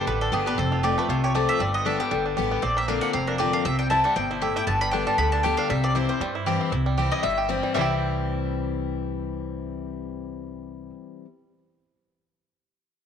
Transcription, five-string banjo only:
Already playing: G3 D4
0.07 B3
0.22 D4
0.33 G4
0.47 D4
0.58 C4
0.72 F4
0.84 G4
0.98 A3
1.09 F4
1.24 G4
1.35 A3
1.49 F4
1.60 G3
1.75 B3
1.86 D4
2.00 B3
2.11 G3
2.26 D4
2.37 G4
2.51 B3
2.63 C4
2.77 A#3
2.88 D4
3.03 A#3
3.14 C4
3.28 D4
3.40 G4
3.54 D4
3.65 C4
3.79 G3
3.91 E4
4.05 G3
4.16 C4
4.31 E4
4.42 G4
4.56 E4
4.67 B3
4.82 G3
4.93 D4
5.07 G3
5.19 B3
5.33 D4
5.44 G4
5.58 D4
5.70 G3
5.84 C4
5.95 E4
6.09 C4
6.21 G3
6.35 E4
6.47 G4
6.61 C4
6.72 E4
6.86 G3
6.98 G4
7.12 E4
7.23 G3
7.38 G4
7.49 E4
7.63 G3
7.75 G3 C4 E4
7.81 G4

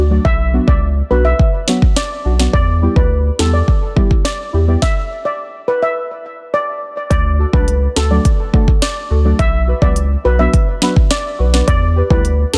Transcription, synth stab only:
0.10 F#3 A3 D4 F#4
0.53 F#3 B3 D4 F#4
1.10 F#3 B3 D4 F#4
1.67 F#3 B3 D4 F#4
2.24 D4 F#4
2.39 F#3 B3 D4 F#4
2.82 G3 B3 E4 G4
3.39 G3 B3 E4 G4
3.96 G3 B3 E4 G4
4.53 E4 G4
4.67 G3 B3 E4 G4
7.39 F#4 A4
7.53 F#3 A3 D4 F#4 A4
7.96 F#4 A4
8.10 F#3 A3 D4 F#4 A4
8.53 F#3 A3 D4 F#4 A4
9.10 F#4 A4
9.24 F#3 A3 D4 F#4 A4
9.67 F#4 B4
9.81 F#3 B3 D4 F#4 B4
10.24 F#4 B4
10.39 F#3 B3 D4 F#4 B4
10.81 F#3 B3 D4 F#4 B4
11.39 F#4 B4
11.53 F#3 B3 D4 F#4 B4
11.96 G4 B4
12.10 G3 B3 E4 G4 B4
12.53 G4 B4

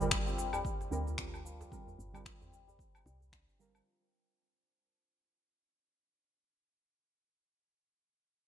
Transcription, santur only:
Already playing: F3 C4 D4
0.00 G3
0.26 C4
0.53 G3
0.91 G3
1.18 D4
1.45 F3
1.71 G3
2.14 G3
2.41 C4
2.67 G3
3.05 G3
3.33 D4
3.59 F3

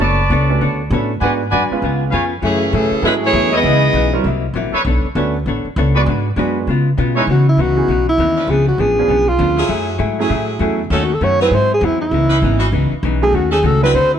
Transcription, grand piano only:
0.50 A3 C#4 D4 F#4 B4
0.92 A3 C#4 D4 F#4 B4
1.23 G#3 B3 D4 F#4 B4
1.71 G#3 B3 C#4 F4 B4
3.04 F#3 C#4 E4 G#4 A4
3.65 E3 B3 C#4 D#4 G#4
4.13 G3 C4 E4 F#4 A#4
5.16 A3 C#4 D4 F#4 B4
5.96 G#3 B3 D4 F#4 D5
6.38 G#3 B3 D4 F#4 B4
7.16 G#3 C#4 D#4 E4 C#5
7.77 E3 B3 C#4 D#4 G#4
8.99 F3 B3 C#4 D4 G#4
10.19 F#3 A3 C#4 E4 G#4
10.61 F#3 A3 C#4 E4 A4
11.42 F#3 C4 D#4 E4 G#4
13.22 F#3 A3 C#4 D#4 A4
13.82 F#3 C4 D4 E4 B4

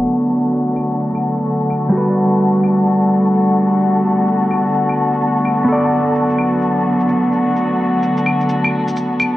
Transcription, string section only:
Already playing: D3 F#3 A3 B3 F#4
1.93 G3 B3
5.69 F#3

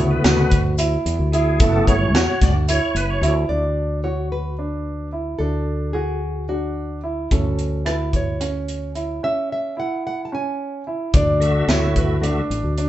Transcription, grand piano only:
Already playing: E4
0.24 F#4
0.78 E4
1.34 E4
1.61 E4
2.15 F#4
2.68 E4
3.23 E4
3.50 D4
4.04 F#4
4.59 D4
5.13 E4
5.40 D4
5.95 F#4
6.49 D4
7.04 E4
7.32 C#4
7.85 E4
8.41 C#4
8.95 E4
9.23 C#4
9.77 E4
10.32 C#4
10.87 E4
11.14 D4
11.68 E4
12.23 D4
12.78 D4

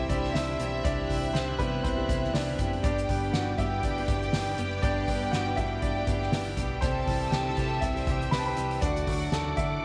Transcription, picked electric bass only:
0.10 C2
0.35 C2
0.59 B1
0.85 C2
1.10 C2
1.34 C2
1.59 C3
1.85 C2
2.09 C2
2.34 C2
2.59 F#1
2.84 G1
3.09 G1
3.34 G1
3.59 G2
3.83 G1
4.08 G1
4.33 G1
4.58 F#1
4.83 G1
5.08 G1
5.33 G1
5.57 G2
5.82 G1
6.07 G1
6.32 G1
6.57 B1
6.82 C2
7.07 C2
7.32 C2
7.57 C3
7.82 C2
8.07 C2
8.32 C2
8.57 C2
8.82 D2
9.07 D2
9.32 D2
9.57 D3

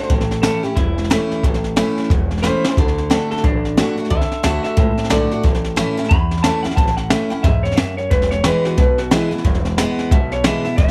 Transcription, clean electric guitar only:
0.42 A4
0.63 G4
0.76 E4
2.43 C5
3.10 A4
3.31 A4
3.44 D4
4.11 E5
4.44 E5
4.64 E5
5.11 D5
6.09 B5
6.43 A5
6.63 F#5
6.76 A5
6.97 F#5
7.10 E5
7.30 F#5
7.43 E5
7.63 C#5
7.76 E5
7.97 C#5
8.10 B4
8.31 C#5
8.45 B4
8.65 F#4
8.78 B4
8.99 F#4
9.11 E4
9.78 F#5
10.11 E5
10.32 C#5
10.45 E5
10.65 E5
10.77 E5

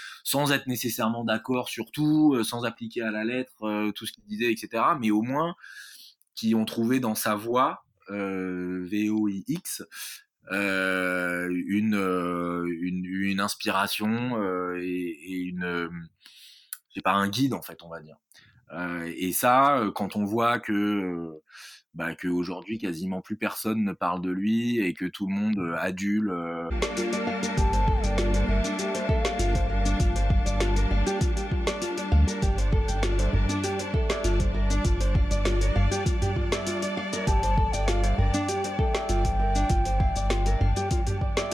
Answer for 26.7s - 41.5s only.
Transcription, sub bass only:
27.57 G1
28.03 G1
28.48 G1
29.39 G1
30.00 G1
30.46 G1
30.91 G1
32.12 D2
32.42 G1
32.88 G1
33.33 G1
34.24 G1
34.85 G1
35.31 G1
35.76 G1
37.27 G1
37.73 G1
38.18 G1
39.09 G1
39.70 G1
40.16 G1
40.61 G1

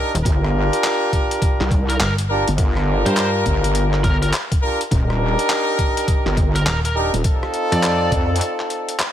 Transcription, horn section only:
Already playing: D4 D#4 G4 A#4
0.25 D4 F4 G4 A#4
2.29 D4 F4 G4 A#4
2.58 D4 F4 G4 A#4
4.63 D4 F4 G4 A#4
4.92 D4 D#4 G4 A#4
6.95 D4 D#4 G4 A#4
7.24 C4 D#4 F4 A4

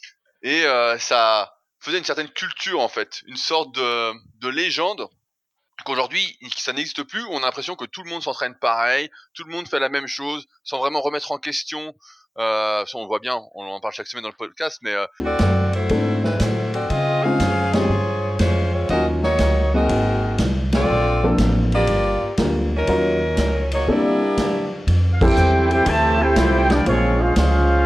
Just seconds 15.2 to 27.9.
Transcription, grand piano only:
15.90 A3 C4 D4 E4 A4
17.25 G#3 C4 C#4 D#4 F4
17.74 G#3 C4 C#4 D#4 G4
18.90 F#3 A#3 C#4 D#4 F4
19.74 F#3 A#3 C4 D#4 G#4
21.23 F3 A#3 C4 D4 A4
22.39 G3 A#3 D4 F4 A#4
22.88 F#3 C#4 D#4 F4 A#4
23.88 C3 G3 A#3 D4 E4 A4
25.22 G3 C4 E4 G4 A4
26.37 G3 C4 E4 F4 G4
26.86 A#3 C#4 F4 G#4 C5

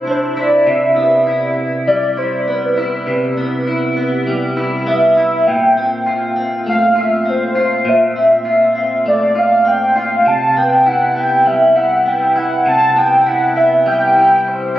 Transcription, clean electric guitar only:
Already playing: C3 E4
0.07 D4
0.37 E4
0.67 C3
0.96 B3
1.27 E4
1.88 G3
2.17 E4
2.48 B3
2.77 E4
3.07 C3
3.37 B3
3.67 E4
3.97 B3
4.27 G3
4.57 E4
4.87 B3
5.17 E4
5.48 A#2
5.77 C4
6.06 F4
6.36 C4
6.66 A3
6.96 F4
7.25 C4
7.55 F4
7.85 A#2
8.16 C4
8.45 F4
8.75 C4
9.06 A3
9.35 F4
9.65 C4
9.96 F4
10.26 C3
10.56 B3
10.86 E4
11.16 B3
11.46 G3
11.76 E4
12.06 B3
12.36 E4
12.66 C3
12.96 B3
13.26 E4
13.56 B3
13.86 G3
14.16 E4

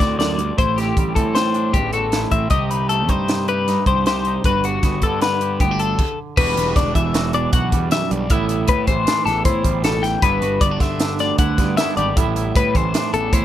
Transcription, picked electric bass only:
0.00 D2
0.58 A1
0.97 A1
1.16 A2
1.74 A1
2.32 A1
2.51 C2
3.09 G2
3.86 C2
4.45 G1
4.83 G1
5.02 G2
5.60 G1
6.37 E1
6.56 E1
6.76 E1
6.96 E1
7.53 B1
7.72 E2
8.12 B1
8.30 A1
8.69 A2
8.87 A1
9.26 A1
9.45 A2
9.65 A1
10.23 G1
10.42 G1
10.61 G1
10.80 G1
11.39 D2
11.58 G2
11.97 G#1
12.17 A1
12.56 A2
12.75 A1
13.14 A1
13.33 A2

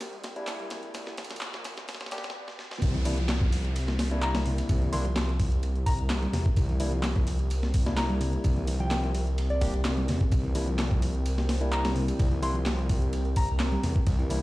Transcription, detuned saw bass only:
Already playing: C2
0.94 C2
2.82 C2
4.69 C2
6.33 E2
6.57 C2
8.44 C2
10.08 E2
10.32 C2
12.19 C2
13.83 E2
14.07 C2

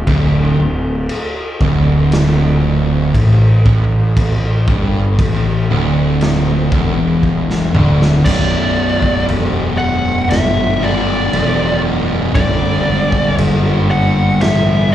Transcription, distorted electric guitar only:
0.08 D2
0.60 D2
1.62 D2
3.15 A2
3.66 A2
4.69 G2
5.19 A2
5.70 D2
6.73 E2
7.75 D2
8.25 B1 F#2 B2
10.81 B1 F#2 B2
11.32 B1 F#2 B2
12.35 G2 D3 G3

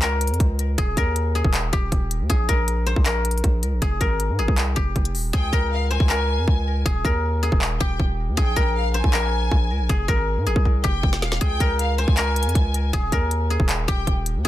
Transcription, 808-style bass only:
Already playing: C#2
0.31 F2
0.40 C#2
0.78 D#1
0.97 D#2
1.44 D#1
1.73 D#1
1.92 D#1
2.20 D#2
2.30 A#1
2.49 A#1
2.96 A#1
3.44 A#1
3.63 C#2
3.72 A#1
3.82 F1
4.01 G#1
4.29 G#2
4.39 G#1
4.48 C2
4.77 F1
4.96 F1
5.15 D#1
5.34 C#2
5.53 C#2
6.00 C#2
6.38 F2
6.48 C#2
6.86 D#1
7.05 D#2
7.52 D#1
7.81 D#1
8.00 D#1
8.28 D#2
8.38 A#1
8.57 A#1
9.04 A#1
9.52 A#1
9.71 C#2
9.80 A#1
9.89 F1
10.08 G#1
10.37 G#2
10.46 G#1
10.56 C2
10.84 F1
11.03 F1
11.22 D#1
11.41 C#2
11.60 C#2
12.08 C#2
12.46 F2
12.55 C#2
12.93 D#1
13.12 D#2
13.60 D#1
13.88 D#1
14.07 D#1
14.36 D#2

